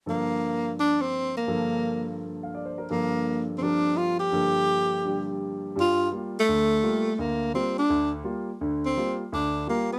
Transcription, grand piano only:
0.06 1.46 G2 soft
0.06 1.46 D3 soft
0.06 1.46 F3 soft
0.06 1.47 A#3 soft
0.06 1.47 A4 soft
1.47 2.88 G2 soft
1.47 2.89 D3 soft
1.47 2.89 F3 soft
1.47 2.89 A#3 soft
1.47 2.89 A4 medium
2.43 2.61 F5 soft
2.55 2.76 D5 soft
2.65 2.84 C5 soft
2.78 2.96 A#4 soft
2.90 4.30 G2 soft
2.90 4.31 D3 soft
2.90 3.59 F3 soft
2.90 4.32 A#3 soft
2.90 4.32 A4 medium
3.61 4.31 F3 soft
3.61 4.33 G3 soft
3.61 4.34 C4 soft
3.61 4.34 A#4 soft
4.32 5.74 G2 soft
4.32 5.02 D3 soft
4.32 5.75 F3 soft
4.32 5.76 A#3 soft
4.32 5.76 A4 medium
5.04 5.75 D3 soft
5.04 5.74 G3 soft
5.04 5.77 G4 soft
5.76 6.07 G2 medium
5.76 6.06 G3 medium
6.11 6.36 G3 soft
6.11 6.36 A#3 soft
6.11 6.36 F4 soft
6.48 6.78 D2 medium
6.83 7.07 G3 soft
6.83 7.07 A#3 soft
6.83 7.07 F4 medium
7.19 7.49 D2 medium
7.54 7.78 G3 soft
7.54 7.78 A#3 soft
7.54 7.79 F4 medium
7.89 8.20 D2 medium
7.89 8.20 D3 medium
8.23 8.49 G3 soft
8.23 8.49 A#3 soft
8.23 8.49 F4 medium
8.61 8.92 D2 medium
8.61 8.92 D3 medium
8.96 9.21 G3 soft
8.96 9.21 A#3 soft
8.96 9.21 F4 soft
9.32 9.63 D2 medium
9.32 9.63 D3 medium
9.67 9.91 G3 medium
9.67 9.92 A#3 soft
9.67 9.92 F4 medium

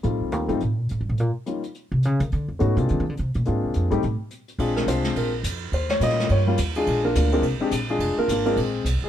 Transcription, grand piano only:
0.03 0.45 G3 soft
0.03 0.45 A3 soft
0.03 0.46 C4 soft
0.03 0.46 D#4 soft
0.03 0.46 F4 soft
0.48 0.59 G3 medium
0.48 0.59 A3 medium
0.48 0.59 C4 medium
0.48 0.59 D#4 medium
0.48 0.59 F4 medium
1.46 1.61 G3 soft
1.46 1.61 A#3 soft
1.46 1.62 C#4 soft
1.46 1.62 D#4 soft
1.46 1.62 F4 soft
2.59 2.75 A3 medium
2.59 2.75 B3 medium
2.59 2.75 C#4 medium
2.59 2.75 D#4 medium
2.59 2.75 F#4 medium
2.77 3.02 G#3 medium
2.77 3.02 A#3 medium
2.77 3.02 C4 medium
2.77 3.03 D4 medium
2.77 3.03 F4 medium
3.46 3.87 G#3 medium
3.46 3.88 A#3 soft
3.46 3.88 C4 soft
3.46 3.88 D4 soft
3.46 3.88 F4 medium
3.91 4.01 G3 medium
3.91 4.01 A3 medium
3.91 4.01 C4 medium
3.91 4.01 D#4 medium
3.91 4.02 G4 medium
4.59 4.86 G#3 medium
4.59 4.86 C4 medium
4.59 4.87 D4 medium
4.59 4.87 F4 medium
4.59 4.76 G#4 medium
4.76 4.87 A#4 medium
4.87 5.29 G#3 medium
4.87 5.30 C4 medium
4.87 5.30 D4 medium
4.87 5.30 F4 medium
4.87 5.14 C5 medium
5.17 5.33 A#4 medium
5.74 5.90 C5 medium
5.91 6.01 C#5 medium
6.01 6.43 G3 medium
6.01 6.44 A#3 medium
6.01 6.44 C#4 medium
6.01 6.44 F4 medium
6.01 6.29 D#5 medium
6.32 6.42 C#5 medium
6.47 6.57 G3 medium
6.47 6.58 A#3 medium
6.47 6.58 C#4 medium
6.47 6.58 F4 medium
6.76 7.03 G#3 medium
6.76 7.03 D4 medium
6.76 7.03 F4 medium
6.76 7.02 G#4 medium
7.05 7.15 A#3 medium
7.05 7.15 D4 medium
7.05 7.16 F4 medium
7.05 7.15 A#4 medium
7.17 7.32 A#3 medium
7.17 7.32 D4 medium
7.17 7.32 F4 medium
7.17 7.32 A#4 medium
7.32 7.43 G#3 medium
7.32 7.44 A#3 medium
7.32 7.43 C4 medium
7.32 7.43 D4 medium
7.32 7.44 F4 medium
7.32 7.44 A#4 medium
7.60 7.71 G#3 medium
7.60 7.71 C4 medium
7.60 7.71 D4 medium
7.60 7.72 G4 medium
7.90 8.16 G#3 medium
7.90 8.17 D4 medium
7.90 8.16 F4 medium
7.90 8.16 G#4 medium
8.18 8.30 A#3 medium
8.18 8.29 D4 medium
8.18 8.29 F4 medium
8.18 8.29 A#4 medium
8.31 8.44 A#3 medium
8.31 8.45 D4 medium
8.31 8.45 F4 medium
8.31 8.44 A#4 medium
8.46 8.84 G#3 medium
8.46 8.57 A#3 medium
8.46 8.84 C4 medium
8.46 8.57 D4 medium
8.46 8.57 F4 medium
8.46 8.57 A#4 medium
9.04 9.09 G#3 medium
9.04 9.09 G#4 medium

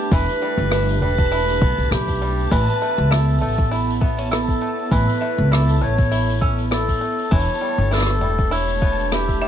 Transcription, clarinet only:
0.00 0.14 G4 medium
0.12 1.01 B4 loud
1.01 1.93 B4 loud
1.91 2.53 G4 loud
2.51 3.13 B4 loud
3.11 3.41 A4 loud
3.41 3.97 A4 medium
4.33 4.94 A4 medium
4.92 5.53 B4 loud
5.52 5.84 A4 medium
5.82 6.42 C#5 loud
6.73 7.34 A4 loud
7.32 7.95 C#5 loud
7.93 8.54 A4 loud
8.52 9.14 C#5 loud
9.13 9.48 G4 loud

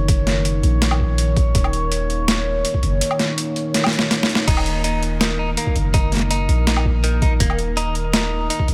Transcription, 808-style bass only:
0.00 0.62 F#1 medium
0.63 1.54 A#1 medium
1.55 2.64 D#1 loud
2.83 3.01 F#1 medium
4.48 5.56 D#1 loud
5.76 6.48 F#1 medium
6.49 7.39 A#1 medium
7.40 8.49 D#1 loud
8.68 8.74 F#1 medium

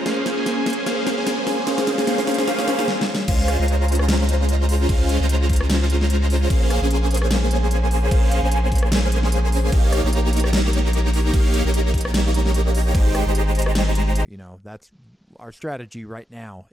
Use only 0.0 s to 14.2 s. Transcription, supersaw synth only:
0.06 0.35 A#3 medium
0.06 0.34 C#4 medium
0.06 0.35 G#4 medium
0.06 0.35 C5 medium
0.06 0.35 F5 medium
0.37 0.85 A#3 medium
0.37 0.85 C#4 medium
0.37 0.85 G#4 medium
0.37 0.85 C5 medium
0.37 0.85 G#5 medium
0.86 1.15 A#3 loud
0.86 1.15 C#4 medium
0.86 1.15 G#4 medium
0.86 1.15 C5 medium
0.86 1.15 F5 loud
1.18 1.66 A#3 medium
1.18 1.66 C#4 medium
1.18 1.66 G#4 medium
1.18 1.66 C5 medium
1.18 1.66 G#5 medium
1.67 1.96 A#3 medium
1.67 1.96 C#4 medium
1.67 1.96 G#4 medium
1.67 1.96 C5 medium
1.67 1.96 F5 loud
1.98 2.06 A#3 medium
1.98 2.06 C#4 medium
1.98 2.06 G#4 medium
1.98 2.06 C5 medium
1.98 2.06 G#5 medium
2.07 2.36 A#3 loud
2.07 2.36 C#4 medium
2.07 2.36 G#4 medium
2.07 2.36 C5 medium
2.07 2.36 F5 loud
2.39 2.46 A#3 medium
2.39 2.46 C#4 medium
2.39 2.46 G#4 medium
2.39 2.46 C5 medium
2.39 2.46 G#5 medium
2.48 2.66 A#3 loud
2.48 2.66 C#4 medium
2.48 2.66 G#4 medium
2.48 2.66 C5 medium
2.48 2.66 F5 loud
2.68 2.86 A#3 loud
2.68 2.86 C#4 medium
2.68 2.86 G#4 medium
2.68 2.86 C5 medium
2.68 2.86 F5 loud
3.28 3.57 G#3 medium
3.28 3.57 C#4 medium
3.28 3.57 F4 medium
3.28 3.57 C5 medium
3.28 3.57 F5 loud
3.59 4.87 G#3 medium
3.59 4.87 C#4 medium
3.59 4.87 F4 medium
3.59 4.87 C5 medium
3.59 4.87 A#5 medium
4.89 5.18 G#3 loud
4.89 5.18 C#4 medium
4.89 5.18 F4 medium
4.89 5.18 C5 medium
4.89 5.18 F5 loud
5.20 6.48 G#3 medium
5.20 6.48 C#4 medium
5.20 6.48 F4 medium
5.20 6.48 C5 medium
5.20 6.48 A#5 medium
6.50 6.79 A#3 loud
6.50 6.79 C#4 medium
6.50 6.79 G#4 medium
6.50 6.79 C5 medium
6.50 6.79 F5 loud
6.81 8.09 A#3 medium
6.81 8.09 C#4 medium
6.81 8.09 G#4 medium
6.81 8.09 C5 medium
6.81 8.09 G#5 medium
8.11 8.40 A#3 medium
8.11 8.40 C#4 medium
8.11 8.40 G#4 medium
8.11 8.40 C5 medium
8.11 8.40 F5 loud
8.42 9.70 A#3 medium
8.42 9.70 C#4 medium
8.42 9.70 G#4 medium
8.42 9.70 C5 medium
8.42 9.70 G#5 medium
9.72 10.01 A#3 medium
9.72 10.01 D#4 medium
9.72 10.01 G4 medium
9.72 10.01 C#5 medium
9.72 10.01 F5 loud
10.04 11.31 A#3 medium
10.04 11.31 D#4 medium
10.04 11.31 G4 medium
10.04 11.31 C#5 medium
10.04 11.31 A#5 medium
11.34 11.62 A#3 medium
11.34 11.62 D#4 medium
11.34 11.62 G4 medium
11.34 11.62 C#5 medium
11.34 11.62 F5 loud
11.65 12.92 A#3 medium
11.65 12.92 D#4 medium
11.65 12.92 G4 medium
11.65 12.92 C#5 medium
11.65 12.92 A#5 medium
12.95 13.23 G#3 medium
12.95 13.23 D#4 medium
12.95 13.23 G4 medium
12.95 13.23 C5 medium
12.95 13.23 G5 loud
13.26 14.25 G#3 medium
13.26 14.25 D#4 medium
13.26 14.25 G4 medium
13.26 14.25 C5 medium
13.26 14.25 A#5 medium

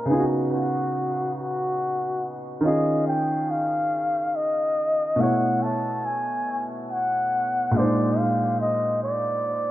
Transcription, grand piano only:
0.05 2.58 C#3 medium
0.05 2.60 B3 medium
0.10 2.61 D#4 soft
0.10 0.17 F4 soft
0.19 2.65 F#4 medium
2.61 5.14 D#3 medium
2.61 5.15 C#4 soft
2.65 5.16 F4 medium
2.65 5.17 G#4 medium
5.16 7.69 B2 medium
5.16 7.70 A3 medium
5.21 7.71 E4 medium
5.21 7.73 C#5 medium
7.71 9.71 A#2 medium
7.71 9.71 G#3 medium
7.76 7.82 D4 soft
7.76 9.71 C5 medium
7.83 9.71 D#4 medium

